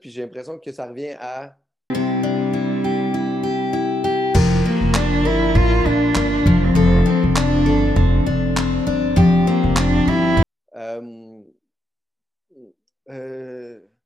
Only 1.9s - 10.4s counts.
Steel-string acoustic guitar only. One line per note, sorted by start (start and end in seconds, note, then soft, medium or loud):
1.90 2.23 D4 medium
1.90 2.52 E4 soft
1.95 4.36 C3 medium
1.95 2.83 G4 medium
2.23 4.65 D4 medium
2.53 3.13 E4 medium
2.84 3.42 G4 soft
3.14 3.72 E4 soft
3.43 4.03 G4 medium
3.73 4.41 E4 medium
4.04 4.35 G4 medium
4.34 6.47 F3 medium
4.34 5.24 A#4 medium
4.65 5.54 A#3 medium
4.96 5.85 D4 medium
5.25 6.53 A#4 medium
5.55 6.15 A#3 medium
5.86 7.09 D4 soft
6.16 6.53 A#3 medium
6.47 6.75 F3 medium
6.75 9.16 F3 medium
6.75 7.65 A4 medium
7.06 7.96 C4 medium
7.36 8.25 D4 soft
7.66 9.17 A4 medium
7.96 8.56 C4 medium
8.26 8.85 D4 medium
8.56 9.47 C4 medium
8.87 9.24 D4 medium
9.16 10.43 F3 medium
9.16 10.07 G4 medium
9.47 10.36 C4 medium
10.08 10.43 G4 medium
10.37 10.43 C4 medium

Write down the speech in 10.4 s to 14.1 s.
euh, euh,